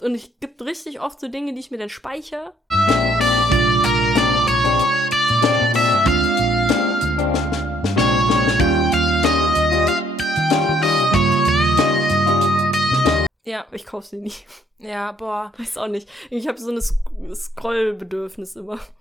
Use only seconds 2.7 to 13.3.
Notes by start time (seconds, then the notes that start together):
Already playing: G#3 C4 D4 F4 E5
2.74 G2
2.87 A#1 A#2 G#3 C4 D4, snare, closed hi-hat
3.19 A#2 G#3 C4 D4 D5, open hi-hat
3.49 A#1 C3 G#3 D4 F4 D5, kick, closed hi-hat
3.84 A#1 A#4, closed hi-hat
4.15 A#2 G#3 C4 D4 D5, snare, closed hi-hat
4.47 A#1 C#5, closed hi-hat
4.64 G#3 C4 D4, closed hi-hat
4.79 closed hi-hat
5.11 D5, muted fingered electric bass stroke, closed hi-hat
5.28 A#2, closed hi-hat
5.42 A#2 G#3 C4 D4, snare, closed hi-hat
5.61 A#2
5.73 A#2 G#3 C4 D4 E5, open hi-hat
5.92 G2, closed hi-hat
6.04 D2 G#3 C4 D4 F4 F5, kick, closed hi-hat
6.24 closed hi-hat
6.37 A#1, closed hi-hat
6.69 A#2 G#3 C4 D4, snare, closed hi-hat
7.01 D2, closed hi-hat
7.18 G#3 C4 D4, closed hi-hat
7.34 snare
7.52 snare
7.83 G2, snare
7.96 A#1 A#2 C3 G#3 C4 D4 F4 C#5, snare
8.27 A#2 G#3 C4 D4, snare
8.48 snare
8.59 D#2 D#3 G3 A#3 C#4 F4 G5, kick, closed hi-hat
8.92 D#2 F5, closed hi-hat
9.23 D#3 G3 C#4 F4 D#5, snare, closed hi-hat
9.55 D#2, closed hi-hat
9.72 G3 C#4 F4, closed hi-hat
9.87 F5, closed hi-hat
10.18 G5, muted fingered electric bass stroke, closed hi-hat
10.36 D#3, closed hi-hat
10.50 D#3 G3 C#4 F4, snare, closed hi-hat
10.69 D#3
10.82 D#3 G3 C#4 F4 D#5, open hi-hat
11.00 C3, closed hi-hat
11.12 G2 C#3 G3 A#3 F4 C#5, kick, closed hi-hat
11.32 closed hi-hat
11.45 D#2 D#5, closed hi-hat
11.77 D#3 G3 C#4 F4, snare, closed hi-hat
12.09 G2, closed hi-hat
12.26 G3 C#4 F4, closed hi-hat
12.41 closed hi-hat
12.59 closed hi-hat
12.73 D#5, closed hi-hat
12.91 C3, snare
13.05 D#2 D#3 G3 C#4 F4, snare, closed hi-hat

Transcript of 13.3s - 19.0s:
Ja. Aber ich kauf sie nie. Ja, boah. Weiß auch nicht. Ich habe so ein Sk Scrollbedürfnis immer.